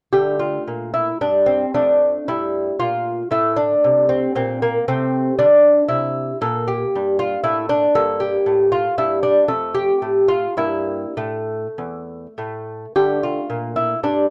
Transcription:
0.12 D3 A3 G4
0.39 F4
0.68 A#2
0.94 E4
1.21 G2 D4
1.46 C4
1.74 F2 A3 D4
2.28 G2 E4
2.80 A#2 F4
3.31 A2 A3 E4
3.56 D4
3.84 C3
4.09 C4
4.35 A#2 C4
4.62 A#3
4.88 C3 A3 C4
5.39 D3 D4
5.88 C3 E4
6.41 A#2 A#3 A4
6.68 G4
6.96 G2
7.19 F4
7.44 A2 E4
7.69 D4
7.95 G2 A#3 A4
8.20 G4
8.46 A2
8.72 F4
8.98 G2 E4
9.23 D4
9.48 F2 A3 A4
9.74 G4
10.02 A2
10.28 F4
10.57 G2 A#3 E4
11.17 A2 A3
11.78 E2
12.38 A2 A3
12.96 D3 A3 G4
13.23 F4
13.50 A#2
13.76 E4
14.03 G2 D4

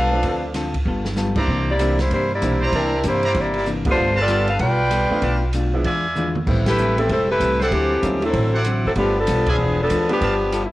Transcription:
Already playing: B1 G3 B3 D4 F4 A4 B4 F5
0.11 F3 A3 C4 D4 F4
0.23 D2 D3 C4 F4 A4, kick, ride
0.54 D3 C4 F4 A4, snare, hi-hat pedal, ride
0.74 kick, ride
0.85 G1 G3 B3 F4 A4
1.05 snare
1.16 G3 B3 F4 A4, snare, hi-hat pedal
1.36 C#2 G3 A#3 C4 D4 E4 C5 D5 A#5, kick, crash
1.48 C2 C3 E3 A#3 D4, kick
1.69 A#3 E4 G4 D5
1.79 C3 E3 G3 A#3 C4 D4 E4, hi-hat pedal, ride
1.99 A#3 E4 G4 C5, snare, ride
2.10 G2 C3 E3 A#3 D4 E4 G4 C5, kick, ride
2.34 A#3 E4 G4 D5
2.41 B1 C3 E3 G3 A#3 C4 D4 E4, hi-hat pedal, ride
2.60 A#3 E4 G4 C5 D5 A#5
2.72 C2 C3 E3 G3 A#3 D4 E4 A#4, kick, ride
3.03 G2 C3 E3 A#3 D4 E4 G4 C5, hi-hat pedal, ride
3.23 E4 C5 D5 A#5, ride
3.34 G1 C3 E3 A#3 D4, kick, ride
3.39 A#3 E4 G4 D5
3.54 ride
3.66 C3 E3 A#3 D4, hi-hat pedal
3.85 G3 A3 B3 D4 F4, kick, ride
3.90 A3 D4 F4 C5
3.96 G1 G3 B3 F4 A4
4.17 G4 A4 B4 D5 F5 A5
4.21 B3 F4
4.28 G3 B3 F4 A4, hi-hat pedal, ride
4.47 D4 A4 B4 F5, ride
4.59 B1 G3 B3 F4 A4 B4 D5 G5, kick, ride
4.90 G3 B3 F4 A4, hi-hat pedal, ride
5.10 F3 A3 B3 D4 F4, muted upright bass stroke
5.21 B1 B2 A3 D4 F4 B4 D5 A5, kick, ride
5.53 B2 A3 D4 F4, hi-hat pedal, ride
5.74 F3 G#3 B3 D4 E4
5.84 E2 E3 G#3 D4 F4 D5 E5 G#5, kick, ride
6.16 E3 G#3 D4 F4, hi-hat pedal, mid tom
6.35 mid tom
6.46 A1 A2 G3 A3 B3 C4 E4, kick, crash
6.66 A3 E4 G4 B4, snare, ride
6.78 A2 G3 C4 E4, hi-hat pedal
6.97 G3 A3 B3 C4 E4 A4, ride
7.09 E1 A2 G3 C4 E4 A4, kick, ride
7.30 A3 E4 G4 B4
7.40 C2 A2 G3 C4 E4, hi-hat pedal, ride
7.59 G3 C4 E4 A4 C5 D5 F#5, snare
7.71 D2 D3 E3 F#3 A3 C4 E4 G4, kick, ride
8.01 D#2 D3 F#3 G3 A#3 C4 C#4 D#4 E4 F4, hi-hat pedal, ride
8.21 F#3 A3 C4 D4 E4 A4, ride
8.33 A1 D3 F#3 C4 E4, kick, ride
8.53 E4 C5 D5 F#5
8.64 D3 F#3 C4 E4, hi-hat pedal, ride
8.85 G#1 F#3 C4 E4 A4
8.95 G1 F3 G3 A3 B3 D4 F4 G4 A4, kick, ride
9.18 F3 B3 D4 A4
9.27 B1 G3 B3 F4 A4, hi-hat pedal, ride
9.46 F3 B3 F4 G#4 D5 E5 G#5, kick, ride
9.51 D4
9.58 E1 E3 G#3 D4 F4
9.80 F3 B3 D4 A4
9.90 D2 E3 G#3 D4 F4, hi-hat pedal, ride
10.08 F3 G3 A3 B3 D4 G4, ride
10.21 G1 G3 B3 F4 G4 A4 B4 F5 A5, kick, ride
10.52 G3 B3 F4 A4, hi-hat pedal, ride
10.64 E4

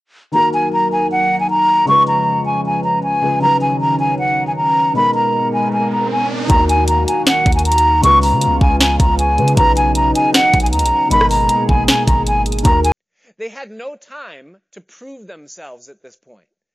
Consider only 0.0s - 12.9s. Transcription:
0.32 D#3 F#3 A#3 D#4 F#4 A#4 A#5
0.37 A#4
0.54 G#5
0.73 A#5
0.92 G#5
1.12 F#5
1.40 G#5
1.50 A#5
1.85 C#3 F3 G#3 C#4 F4 B4 C#6
1.91 B4
2.08 A#5
2.46 G#5
2.66 G#5
2.84 A#5
3.03 G#5
3.21 C#3 G#3 F4 B4
3.39 C#3 D#3 F#3 C#4 D#4 A#5
3.45 B4
3.62 G#5
3.81 A#5
4.00 G#5
4.19 F#5
4.47 G#5
4.56 A#5
4.93 B2 G#3 B3 D#4 A#4 B5, riser
4.99 A#4
5.15 A#5
5.53 G#5
5.73 G#5
5.92 A#5
6.12 G#5
6.47 D#2 D#3 A#3 F#4 A#5, kick, closed hi-hat
6.52 A#4
6.69 G#5, closed hi-hat
6.88 A#5, closed hi-hat
7.08 G#5, closed hi-hat
7.27 F#5, snare, closed hi-hat
7.46 D#2, kick, closed hi-hat
7.52 G#5, closed hi-hat
7.59 closed hi-hat
7.65 A#5, closed hi-hat
7.72 closed hi-hat
7.78 closed hi-hat
8.01 C#2 C#3 G#3 B3 F4 C#6, closed hi-hat
8.06 B4
8.23 A#5, open hi-hat
8.32 C#3
8.41 closed hi-hat
8.47 C#2
8.61 C#2 G#5, kick
8.81 G#5, snare, closed hi-hat
9.00 C#2 A#5, kick, closed hi-hat
9.19 G#5, closed hi-hat
9.37 C#3 G#3 F4 B4, closed hi-hat
9.48 closed hi-hat
9.55 B1 C#3 F#3 D#4 A#5, kick, closed hi-hat
9.60 B4
9.77 G#5, closed hi-hat
9.95 A#5, closed hi-hat
10.15 G#5, closed hi-hat
10.34 F#5, snare, closed hi-hat
10.53 B1, kick, closed hi-hat
10.60 G#5, closed hi-hat
10.66 closed hi-hat
10.72 D#2 A#5, closed hi-hat
10.79 B1, closed hi-hat
10.86 closed hi-hat
11.09 G#1 B2 G#3 A#3 D#4 G#4 B5, closed hi-hat
11.14 A#4
11.21 cross-stick
11.30 A#5, open hi-hat
11.49 closed hi-hat
11.69 G#1 G#5, kick
11.88 G#5, snare, closed hi-hat
12.07 G#1 A#5, kick, closed hi-hat
12.27 G#5, closed hi-hat
12.46 closed hi-hat
12.52 closed hi-hat
12.59 D#3, closed hi-hat
12.64 D#2 D#3 A#3 F#4 A#4 A#5, kick, closed hi-hat
12.84 G#5, closed hi-hat

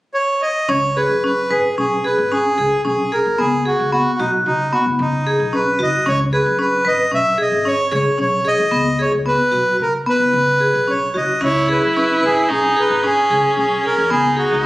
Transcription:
0.14 C#5
0.42 D#5
0.68 C#2 C#4 C#5
0.96 G#4 B4
1.09 F#2
1.24 C#4 B4
1.51 G#1 G#4 B4
1.78 B1 C#4 G#4
2.04 G#4 B4
2.18 G#1
2.32 C#4 G#4
2.58 C#2 G#4
2.85 B1 C#4 G#4
3.12 G#4 A#4
3.26 E2
3.38 C#2 B3 G#4
3.65 F#4 G#4
3.79 C#2
3.92 B3 F#4
4.19 B1 D#4 F#4
4.46 C#3 D#4
4.73 B3 F#4
4.86 F#1
4.99 C#3 D#4
5.27 G#4
5.40 B1
5.53 C#4 B4
5.79 F#1 F#4 D#5
6.06 C#2 C#4 C#5
6.33 G#4 B4
6.46 F#2
6.59 C#4 B4
6.85 G#1 B4 D#5
7.11 B1 C#4 E5
7.38 G#4 D#5
7.52 G#1
7.65 C#4 C#5
7.92 C#2 G#4 C#5
8.18 B1 C#4 C#5
8.45 G#4 D#5
8.58 E2
8.71 C#2 B3
8.99 G#4 C#5
9.12 C#2
9.26 B3 B4
9.52 B1 F#4
9.79 C#3 A#4
10.06 B3 B4
10.20 F#1
10.33 C#3
10.60 G#4
10.74 B1
10.88 C#4 C#5
11.14 F#1 F#4 D#5
11.41 C#2 C#4 E4 C#5
11.69 G#4 B4
11.82 F#2
11.97 C#4 B4
12.23 G#1 G#4 B4
12.49 B1 C#4 D#4 G#4
12.77 G#4 B4
12.90 G#1
13.03 C#4 G#4
13.30 C#2 G#4
13.57 B1 C#4 G#4
13.83 G#4 A#4
13.97 E2
14.10 C#2 B3 D#4 G#4
14.37 F#4 G#4
14.51 C#2

